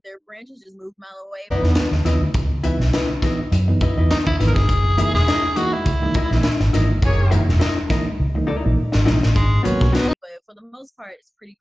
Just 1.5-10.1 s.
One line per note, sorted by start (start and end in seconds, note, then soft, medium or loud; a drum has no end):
1.50 1.64 C#3 medium
1.50 2.01 B3 medium
1.50 1.67 E4 medium
1.50 1.63 B4 medium
1.50 1.62 D#5 medium
1.62 1.72 E2 medium
1.62 1.77 E3 medium
1.62 1.75 B3 medium
1.62 1.75 D#4 medium
1.62 muted hollow-body jazz guitar stroke soft
1.62 snare soft
1.75 1.83 B3 soft
1.75 1.83 D#4 soft
1.75 snare loud
1.75 closed hi-hat medium
1.92 2.01 D#2 medium
1.92 2.06 C#3 medium
1.92 muted hollow-body jazz guitar stroke medium
1.92 snare soft
2.04 2.17 D#2 medium
2.04 2.22 E3 medium
2.04 2.22 B3 medium
2.04 2.22 D#4 medium
2.04 2.25 E4 medium
2.04 2.22 B4 medium
2.04 2.21 D#5 medium
2.04 snare soft
2.04 closed hi-hat medium
2.21 2.31 D2 medium
2.21 muted hollow-body jazz guitar stroke soft
2.34 2.68 C#2 loud
2.34 2.51 C#3 medium
2.34 kick loud
2.34 closed hi-hat medium
2.51 2.56 B3 soft
2.51 2.56 D#4 soft
2.63 2.81 E3 medium
2.63 2.81 B3 medium
2.63 2.81 D#4 medium
2.63 2.83 E4 medium
2.63 2.83 B4 medium
2.63 2.84 E5 loud
2.63 closed hi-hat medium
2.80 2.89 B1 medium
2.80 snare soft
2.92 2.99 B3 soft
2.92 2.99 D#4 soft
2.92 3.13 E4 medium
2.92 3.10 B4 medium
2.92 3.09 D#5 medium
2.92 snare loud
2.92 closed hi-hat medium
3.09 3.23 C#3 medium
3.09 muted hollow-body jazz guitar stroke soft
3.22 3.39 E3 medium
3.22 3.39 B3 medium
3.22 3.39 D#4 medium
3.22 3.38 E4 medium
3.22 3.39 B4 medium
3.22 3.38 D#5 medium
3.22 kick medium
3.22 snare soft
3.22 closed hi-hat medium
3.39 muted hollow-body jazz guitar stroke soft
3.52 3.73 F#2 medium
3.52 muted hollow-body jazz guitar stroke soft
3.52 closed hi-hat medium
3.67 3.81 E3 medium
3.67 3.82 B3 medium
3.67 3.82 D#4 medium
3.67 muted hollow-body jazz guitar stroke soft
3.80 3.97 C#3 medium
3.80 3.97 E4 medium
3.80 3.97 B4 medium
3.80 3.96 D#5 medium
3.80 kick medium
3.80 closed hi-hat medium
3.97 4.07 E2 medium
3.97 4.11 E3 medium
3.97 4.09 B3 medium
3.97 4.09 D#4 medium
3.97 4.10 E4 medium
3.97 4.10 B4 medium
3.97 4.10 D#5 medium
4.10 4.17 B3 soft
4.10 4.18 D#4 medium
4.10 4.17 D#4 soft
4.10 snare loud
4.10 closed hi-hat medium
4.26 4.36 D#2 medium
4.26 4.40 C#3 medium
4.26 4.36 E4 medium
4.26 muted hollow-body jazz guitar stroke soft
4.26 kick medium
4.39 4.51 G#1 medium
4.39 4.56 E3 medium
4.39 4.56 B3 medium
4.39 4.56 D#4 medium
4.39 4.59 E4 medium
4.39 4.56 B4 medium
4.39 4.55 D#5 medium
4.39 snare soft
4.39 closed hi-hat medium
4.47 4.56 A#4 medium
4.54 4.69 G1 medium
4.54 5.13 G#4 loud
4.54 muted hollow-body jazz guitar stroke soft
4.54 kick medium
4.54 snare soft
4.69 5.02 F#1 loud
4.69 kick loud
4.69 closed hi-hat medium
4.85 4.90 A#3 soft
4.85 4.90 D#4 soft
4.97 5.14 E3 medium
4.97 5.15 G#3 medium
4.97 5.14 A#3 medium
4.97 5.15 D#4 medium
4.97 5.17 E4 medium
4.97 5.17 A#4 medium
4.97 5.18 E5 medium
4.97 closed hi-hat medium
5.14 5.24 E1 medium
5.14 5.58 G#4 loud
5.14 snare soft
5.27 5.34 A#3 soft
5.27 5.34 D#4 soft
5.27 5.46 E4 medium
5.27 5.43 A#4 loud
5.27 5.43 D#5 loud
5.27 snare loud
5.27 closed hi-hat medium
5.44 muted hollow-body jazz guitar stroke soft
5.56 5.73 E3 medium
5.56 5.73 G#3 medium
5.56 5.73 A#3 medium
5.56 5.73 D#4 medium
5.56 5.72 E4 medium
5.56 5.75 F#4 medium
5.56 5.72 A#4 medium
5.56 5.72 D#5 medium
5.56 closed hi-hat medium
5.73 6.73 E4 medium
5.73 muted hollow-body jazz guitar stroke soft
5.86 6.07 C#2 loud
5.86 kick medium
5.86 closed hi-hat medium
6.01 6.15 E3 medium
6.01 6.15 G#3 medium
6.01 6.15 A#3 medium
6.01 6.16 D#4 medium
6.01 muted hollow-body jazz guitar stroke soft
6.14 6.34 E4 medium
6.14 6.31 A#4 medium
6.14 6.30 D#5 medium
6.14 kick medium
6.14 closed hi-hat medium
6.31 6.40 A#1 medium
6.31 6.45 E3 medium
6.31 6.45 G#3 medium
6.31 6.45 A#3 medium
6.31 6.45 D#4 medium
6.31 muted hollow-body jazz guitar stroke soft
6.31 snare soft
6.43 muted hollow-body jazz guitar stroke soft
6.43 snare loud
6.43 closed hi-hat medium
6.60 6.70 G#1 medium
6.60 muted hollow-body jazz guitar stroke medium
6.60 snare soft
6.73 6.90 G#1 medium
6.73 6.90 E3 medium
6.73 6.90 G#3 medium
6.73 6.89 A#3 medium
6.73 6.89 D#4 medium
6.73 6.92 E4 medium
6.73 6.88 A#4 medium
6.73 6.88 D#5 medium
6.73 snare soft
6.73 closed hi-hat medium
6.89 6.99 G1 medium
6.89 6.95 A#3 soft
6.89 6.95 D#4 soft
6.89 muted hollow-body jazz guitar stroke soft
7.02 7.36 F#1 loud
7.02 7.42 A#3 medium
7.02 7.42 G#4 medium
7.02 7.42 C#5 loud
7.02 kick loud
7.02 closed hi-hat medium
7.20 7.24 A#3 soft
7.20 7.24 D#4 soft
7.31 7.49 E3 medium
7.31 7.49 G#3 medium
7.31 7.49 A#3 medium
7.31 7.49 D#4 medium
7.31 7.50 E4 medium
7.31 7.51 A#4 medium
7.31 7.51 E5 medium
7.31 closed hi-hat medium
7.49 7.58 E1 loud
7.49 snare soft
7.59 7.67 A#3 soft
7.59 7.67 D#4 soft
7.59 7.79 E4 medium
7.59 7.76 A#4 loud
7.59 7.75 D#5 loud
7.59 snare loud
7.59 closed hi-hat medium
7.76 muted hollow-body jazz guitar stroke medium
7.90 8.07 E3 medium
7.90 8.07 G#3 medium
7.90 8.07 A#3 medium
7.90 8.07 D#4 medium
7.90 8.06 E4 medium
7.90 8.05 A#4 medium
7.90 8.05 D#5 medium
7.90 kick medium
7.90 snare soft
7.90 closed hi-hat medium
8.06 muted hollow-body jazz guitar stroke soft
8.20 8.41 C#2 loud
8.34 8.48 E3 medium
8.34 8.49 G#3 medium
8.34 8.49 A#3 medium
8.34 8.49 D#4 medium
8.34 muted hollow-body jazz guitar stroke soft
8.47 8.69 E4 medium
8.47 8.63 A#4 medium
8.47 8.62 D#5 loud
8.63 8.75 A#1 medium
8.63 8.78 E3 medium
8.63 8.78 G#3 medium
8.63 8.79 A#3 medium
8.63 8.79 D#4 medium
8.63 muted hollow-body jazz guitar stroke soft
8.92 9.04 G#1 medium
8.92 muted hollow-body jazz guitar stroke medium
8.92 snare medium
9.05 9.19 A#1 loud
9.05 9.23 E3 medium
9.05 9.23 G#3 medium
9.05 9.22 A#3 medium
9.05 9.22 D#4 medium
9.05 9.25 E4 medium
9.05 9.21 A#4 medium
9.05 9.20 D#5 medium
9.05 snare loud
9.22 9.33 A1 medium
9.22 9.28 A#3 soft
9.22 9.28 D#4 soft
9.22 muted hollow-body jazz guitar stroke soft
9.22 snare medium
9.35 9.57 G#1 medium
9.35 9.53 G#2 medium
9.35 9.63 G#3 medium
9.35 kick loud
9.35 closed hi-hat medium
9.63 9.82 B2 medium
9.63 9.80 F#3 medium
9.63 9.80 A#3 loud
9.63 9.83 B3 medium
9.63 9.95 C#4 medium
9.63 9.84 F#4 medium
9.63 9.84 B4 medium
9.63 closed hi-hat medium
9.81 9.91 B1 medium
9.81 9.87 F#3 soft
9.81 9.87 A#3 soft
9.81 kick medium
9.81 snare soft
9.92 10.01 F#3 soft
9.92 10.01 A#3 soft
9.92 10.12 B3 medium
9.92 10.10 B3 medium
9.92 10.08 F#4 medium
9.92 10.07 A#4 medium
9.92 snare loud
9.92 closed hi-hat medium
10.08 10.13 D#4 loud
10.08 muted hollow-body jazz guitar stroke soft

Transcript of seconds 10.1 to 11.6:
But for the most part, it's pretty